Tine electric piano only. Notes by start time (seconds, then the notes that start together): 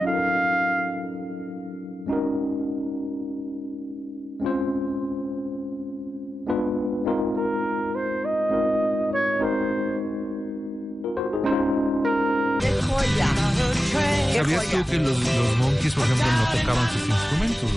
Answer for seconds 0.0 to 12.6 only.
0.01 F#3 C#4 D#4
0.05 F4 A4
0.14 A#4
2.06 G#3 C#4 D#4
2.11 F#4 A#4
4.40 G#3 C4 C#4
4.45 F4 C5
6.47 G#3 B3 D4 F4 B4
7.05 G#3 C4 D#4 F4 A#4
8.50 G#3 C4 D#4 F4 A#4
9.39 G#3 C4 D#4 F#4 A#4
11.04 F4 A#4
11.17 F#4 C5
11.33 D#4 G#4
11.43 G#3 C#4 D#4 E4 C5
11.52 F4